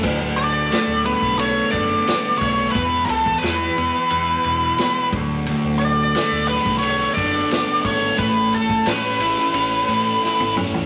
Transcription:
<<
  \new Staff \with { instrumentName = "Lead electric guitar" } { \time 4/4 \key d \lydian \tempo 4 = 88 r8 d''4 b'8 cis''8 d''4 cis''8 | b'8 a'8 b'2~ b'8 r8 | r8 d''4 b'8 cis''8 d''4 cis''8 | b'8 a'8 b'2~ b'8 r8 | }
  \new Staff \with { instrumentName = "Transistor combo organ" } { \time 4/4 \key d \lydian << { b'1~ | b'2.~ b'8 a'8~ | a'1 | gis''1 | } \\ { a'1 | e'2.~ e'8 d'8~ | d'1 | cis'1 | } >> }
  \new Staff \with { instrumentName = "Transistor combo organ" } { \time 4/4 \key d \lydian << { d'1 | b1~ | b1 | a1 | } \\ { fis1~ | fis1~ | fis1 | e1 | } >> }
  \new Staff \with { instrumentName = "Overdriven electric guitar" } { \time 4/4 \key d \lydian d,4 a8 b8 a8 d8 b8 a8 | e,4 e8 b8 e8 b,8 b8 d,8 | d,4 a8 b8 a8 d8 b8 a8 | a,4 cis'8 e'8 cis'8 a8 e'8 cis'8 | }
  \new Staff \with { instrumentName = "Picked electric bass" } { \clef bass \time 4/4 \key d \lydian d,,16 d,,4 d,,8 b,,8. fis,,8 r8 b,,8 | e,,8 cis,8 e,8 e,,16 r16 e,,8 e,,8 r8 d,,8~ | d,,16 d,,4 d,,8 b,,8. fis,,8 r8 gis,,8 | a,,8 gis,,8 a,8 a,,16 r16 a,,8 a,8 r16 gis,,16 fis,,16 e,,16 | }
  \new DrumStaff \with { instrumentName = "Drums" } \drummode { \time 4/4 <cymc bd>8 cymr8 <cymr sn>8 cymr16 bd16 cymr8 <bd cymr>8 <cymr sn>8 <bd cymr>8 | <bd cymr>8 cymr16 bd16 <cymr sn>8 cymr8 cymr8 cymr8 <cymr sn>8 <bd cymr>8 | cymr8 cymr8 <cymr sn>8 cymr16 bd16 cymr8 <bd cymr>8 <cymr sn>8 <bd cymr>8 | <bd cymr>8 cymr16 bd16 <cymr sn>8 cymr16 sn16 cymr8 cymr8 sn16 tommh16 toml16 tomfh16 | }
>>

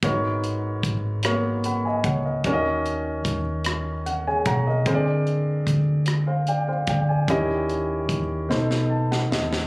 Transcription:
<<
  \new Staff \with { instrumentName = "Grand piano" } { \time 6/8 \key gis \minor \tempo 4. = 50 << { r2 <fis'' b''>16 <dis'' gis''>16 <cis'' fis''>16 <ais' dis''>16~ | <ais' dis''>16 r4. r16 fis''16 <gis' cis'' gis''>16 <cis'' fis'' ais''>16 <ais' dis''>16~ | <ais' dis''>16 r4. <bis' eis''>16 <d'' g''>16 <bis' eis''>16 <d'' g''>16 <d'' gis''>16~ | <d'' gis''>16 r4. r16 a''16 fis''16 dis''8 | } \\ { <b fis' ais' cis''>4 r8 <ais b fis' ais' cis''>4 r8 | <cis' fis' ais' d'' dis''>4 r2 | <bis gis' ais' bis' d''>4 r2 | <cis' e' g' dis''>4 r8 <b dis' a' c''>4 r8 | } >> }
  \new Staff \with { instrumentName = "Grand piano" } { \clef bass \time 6/8 \key gis \minor gis,4. r4. | dis4. r4. | d4. r4. | dis4. b,4. | }
  \new Staff \with { instrumentName = "Fingered electric bass" } { \clef bass \time 6/8 \key gis \minor gis,,4 gis,,4. cis,8 | dis,4 dis,4. b,,8 | d,4 d,4. d,8 | dis,4 dis,8 b,,4 dis,8 | }
  \new DrumStaff \with { instrumentName = "Drums" } \drummode { \time 6/8 <hh bd>8 hh8 <hh bd>8 <hh ss>8 hh8 <hh bd>8 | <hh bd>8 hh8 <hh bd ss>8 <hh ss>8 hh8 <hh bd>8 | <hh bd>8 hh8 <hh bd>8 <hh ss>8 hh8 <hh bd>8 | <hh bd>8 hh8 <hh bd>8 sn16 sn8 sn16 sn16 sn16 | }
>>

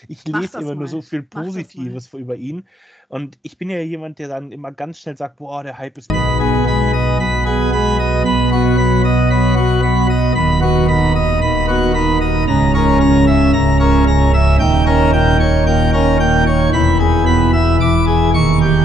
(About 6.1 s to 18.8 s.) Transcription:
<<
  \new Staff \with { instrumentName = "Pipe organ" } { \time 4/4 \key b \major \tempo 4 = 113 b''8 gis'8 b''8 dis''8 b''8 gis'8 b''8 dis''8 | b''8 fis'8 b''8 dis''8 b''8 fis'8 b''8 dis''8 | b''8 fis'8 b''8 dis''8 b''8 fis'8 b''8 dis''8 | ais''8 ais'8 ais''8 e''8 ais''8 ais'8 ais''8 e''8 |
g''8 ais'8 g''8 cis''8 g''8 ais'8 g''8 cis''8 | b''8 gis'8 b''8 e''8 d'''8 gis'8 cis'''8 g'8 | }
  \new Staff \with { instrumentName = "Pipe organ" } { \clef bass \time 4/4 \key b \major << { b,8 b8 gis8 r8 b,8 b8 gis8 r8 | b,8 b8 fis8 r8 fis8 b8 fis8 r8 | dis,8 b8 dis8 r8 dis,8 b8 dis8 r8 | cis,8 cis'8 cis8 r8 cis,8 cis'8 cis8 r8 |
dis,8 cis'8 ais,8 r8 ais,8 cis'8 ais,8 r8 | e,4 b,8 r8 e,4 dis,4 | } \\ { b,,2 b,,2 | b,,1 | dis,,2 dis,,2 | cis,,2 cis,,2 |
dis,,1 | e,,2 e,,4 dis,,4 | } >> }
>>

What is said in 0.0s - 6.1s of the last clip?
Ich lese immer mal. nur so viel Positives über ihn. Und ich bin ja jemand, der dann immer ganz schnell sagt, boah, der Hype ist